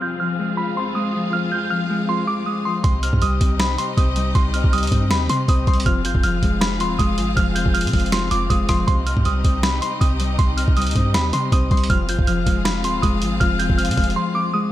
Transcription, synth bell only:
0.02 0.18 G6 medium
0.20 0.55 F6 medium
0.57 0.74 B5 medium
0.77 0.94 C6 medium
0.95 1.12 D#6 medium
1.33 1.50 F6 medium
1.52 1.69 G6 medium
1.70 2.06 F6 medium
2.09 2.26 C6 medium
2.27 2.44 D6 medium
2.46 2.63 D#6 medium
2.65 2.82 C6 medium
2.84 3.01 C6 medium
3.03 3.20 F6 medium
3.22 3.57 D#6 medium
3.60 3.77 B5 medium
3.78 3.95 C6 medium
3.97 4.14 D#6 medium
4.35 4.52 C6 medium
4.54 4.71 F6 medium
4.73 5.08 D#6 medium
5.11 5.28 B5 medium
5.30 5.46 C6 medium
5.49 5.66 D#6 medium
5.68 5.84 C6 medium
5.86 6.03 F6 medium
6.05 6.22 G6 medium
6.24 6.59 F6 medium
6.61 6.78 B5 medium
6.81 6.97 C6 medium
6.99 7.16 D#6 medium
7.37 7.54 F6 medium
7.55 7.72 G6 medium
7.74 8.10 F6 medium
8.12 8.29 C6 medium
8.31 8.48 D6 medium
8.50 8.67 D#6 medium
8.69 8.86 C6 medium
8.87 9.05 C6 medium
9.06 9.24 F6 medium
9.26 9.61 D#6 medium
9.63 9.80 B5 medium
9.82 9.99 C6 medium
10.01 10.18 D#6 medium
10.39 10.56 C6 medium
10.57 10.74 F6 medium
10.77 11.12 D#6 medium
11.15 11.31 B5 medium
11.33 11.50 C6 medium
11.53 11.69 D#6 medium
11.71 11.88 C6 medium
11.90 12.07 F6 medium
12.09 12.26 G6 medium
12.27 12.63 F6 medium
12.65 12.82 B5 medium
12.85 13.01 C6 medium
13.02 13.20 D#6 medium
13.40 13.57 F6 medium
13.59 13.76 G6 medium
13.78 14.14 F6 medium
14.16 14.33 C6 medium
14.35 14.52 D6 medium
14.54 14.71 D#6 medium

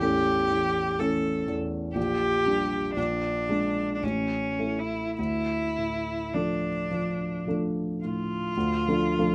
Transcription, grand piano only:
0.00 1.92 A1 soft
0.00 0.31 E2 soft
0.00 0.47 E3 soft
0.00 0.47 A3 soft
0.00 0.47 C#4 soft
0.51 0.98 E3 soft
1.00 1.44 E3 soft
1.00 1.44 A3 soft
1.00 1.44 C#4 soft
1.48 1.96 E2 soft
1.95 2.94 A#1 soft
2.46 2.93 G3 soft
2.46 2.93 D4 soft
2.96 3.99 A#1 soft
3.49 3.99 G#3 soft
3.49 3.99 D4 soft
4.03 5.14 A1 soft
4.59 5.14 A3 soft
4.59 5.14 E4 soft
5.19 8.52 D2 soft
5.78 6.68 A2 soft
6.34 6.87 F3 soft
6.34 6.87 A3 soft
6.34 6.87 D4 soft
6.91 7.45 F3 soft
7.47 7.99 F3 soft
7.47 8.00 A3 soft
7.47 8.00 D4 soft
8.04 8.56 A2 soft
8.57 8.87 D2 soft
8.88 9.16 F3 soft
8.88 9.16 A3 soft
8.88 9.16 D4 soft
9.19 9.35 F3 soft
9.19 9.35 A3 soft
9.19 9.35 D4 soft

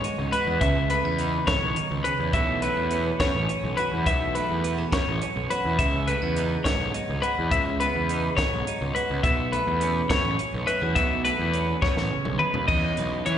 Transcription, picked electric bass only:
0.18 0.29 C#2 medium
0.47 0.58 E2 medium
0.61 0.94 C#2 loud
1.04 1.37 E2 medium
1.48 1.59 G#1 medium
1.63 1.73 B1 medium
1.91 2.02 C#2 medium
2.20 2.31 E2 medium
2.33 2.67 B1 loud
2.77 3.10 E2 medium
3.20 3.31 F#2 medium
3.35 3.46 A1 medium
3.64 3.74 B1 medium
3.93 4.03 E2 medium
4.07 4.40 B1 loud
4.50 4.82 E2 medium
4.92 5.03 F#2 medium
5.08 5.18 A1 medium
5.36 5.47 B1 medium
5.65 5.76 E2 medium
5.79 6.12 C#2 loud
6.23 6.55 E2 medium
6.66 6.76 G#1 medium
6.80 6.91 B1 medium
7.10 7.20 C#2 medium
7.39 7.49 E2 medium
7.52 7.85 C#2 loud
7.95 8.28 E2 medium
8.38 8.49 G#1 medium
8.53 8.63 B1 medium
8.81 8.92 C#2 loud
9.10 9.21 C#2 medium
9.23 9.57 B1 loud
9.67 10.00 E2 medium
10.10 10.21 F#2 medium
10.25 10.36 A1 medium
10.54 10.65 B1 medium
10.82 10.93 E2 medium
10.96 11.29 B1 loud
11.39 11.73 E2 medium
11.82 11.94 F#2 medium
11.97 12.08 A1 medium
12.26 12.37 B1 medium
12.54 12.66 D#2 medium
12.68 12.91 E2 medium
12.98 13.20 B1 medium
13.27 13.38 E3 medium

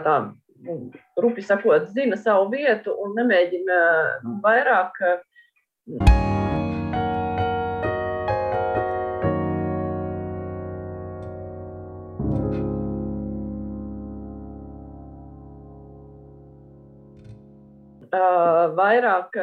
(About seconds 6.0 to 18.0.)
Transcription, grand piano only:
6.00 6.48 G1 medium
6.00 6.47 D#2 medium
6.00 6.48 G2 medium
6.00 6.51 D#3 medium
6.00 6.53 G3 medium
6.00 6.08 A#3 medium
6.00 6.29 C#4 medium
6.00 6.53 F5 medium
6.00 6.53 G5 medium
6.07 6.50 A#3 medium
6.07 6.91 C#5 medium
6.07 6.48 D#5 medium
6.07 6.97 G#5 loud
6.30 6.51 C#4 medium
6.51 7.09 F#2 soft
6.51 7.09 D#3 soft
6.51 7.10 A#3 soft
6.93 7.36 A#4 medium
6.93 7.36 F#5 medium
7.38 7.80 A#4 medium
7.38 7.79 F#5 medium
7.83 8.26 F#4 soft
7.83 8.29 D#5 medium
8.28 8.50 C5 medium
8.28 8.49 G#5 medium
8.52 8.74 A#4 medium
8.52 8.73 F#5 medium
8.75 8.87 F#4 medium
8.75 8.85 D#5 medium
9.22 12.28 F#2 soft
9.22 12.28 D#3 soft
9.22 12.28 A#3 soft
9.22 11.18 F#4 soft
9.22 11.17 C#5 medium
12.19 17.11 C#2 soft
12.24 17.16 G#2 soft
12.29 17.19 C#3 soft
12.33 17.22 C4 soft
12.38 17.24 F4 soft
12.43 17.27 G#4 soft

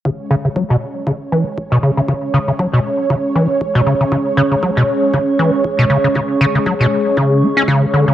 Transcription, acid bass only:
0.05 0.10 C#3 medium
0.31 0.35 C#3 loud
0.45 0.49 C#3 medium
0.56 0.64 F#3 medium
0.70 0.76 B2 loud
1.07 1.12 C#3 medium
1.32 1.44 E3 medium
1.72 1.78 B2 loud
1.83 1.91 C#3 medium
1.97 2.01 C#3 medium
2.08 2.13 C#3 medium
2.34 2.39 C#3 loud
2.48 2.52 C#3 medium
2.59 2.67 F#3 medium
2.73 2.80 B2 loud
3.10 3.15 C#3 medium
3.36 3.47 E3 medium
3.75 3.81 B2 loud
3.87 3.94 C#3 medium
4.01 4.04 C#3 medium
4.12 4.17 C#3 medium
4.37 4.42 C#3 loud
4.52 4.55 C#3 medium
4.63 4.71 F#3 medium
4.77 4.83 B2 loud
5.14 5.18 C#3 medium
5.39 5.51 E3 medium
5.79 5.85 B2 loud
5.90 5.98 C#3 medium
6.04 6.08 C#3 medium
6.15 6.20 C#3 medium
6.41 6.46 C#3 loud
6.55 6.59 C#3 medium
6.66 6.74 F#3 medium
6.81 6.87 B2 loud
7.17 7.44 C#3 medium
7.43 7.47 C#4 medium
7.57 7.63 C#4 loud
7.68 7.84 C#3 loud
7.82 7.86 D3 loud
7.93 8.05 D3 medium
8.08 8.14 C#3 medium

